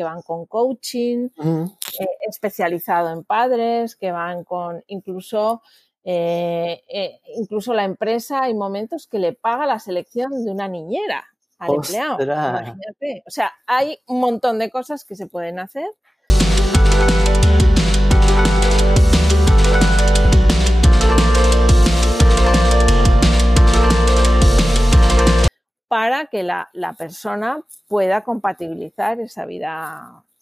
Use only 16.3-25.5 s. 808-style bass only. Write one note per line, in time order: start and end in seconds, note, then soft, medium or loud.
16.30 16.65 G1 loud
16.74 17.41 G1 medium
17.42 17.75 D2 loud
17.77 18.10 G1 medium
18.11 18.95 G1 loud
18.96 19.46 D2 loud
19.47 20.23 G1 loud
20.25 20.32 G1 loud
20.33 20.68 B1 medium
20.67 20.82 A#1 loud
20.84 22.11 A#1 loud
22.20 22.87 A#1 loud
22.88 23.21 F1 medium
23.22 23.55 A#1 medium
23.56 24.40 A#1 loud
24.42 24.92 F1 medium
24.93 25.48 A#1 loud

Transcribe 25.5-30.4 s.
para que la, persona pueda compatibilizar esa vida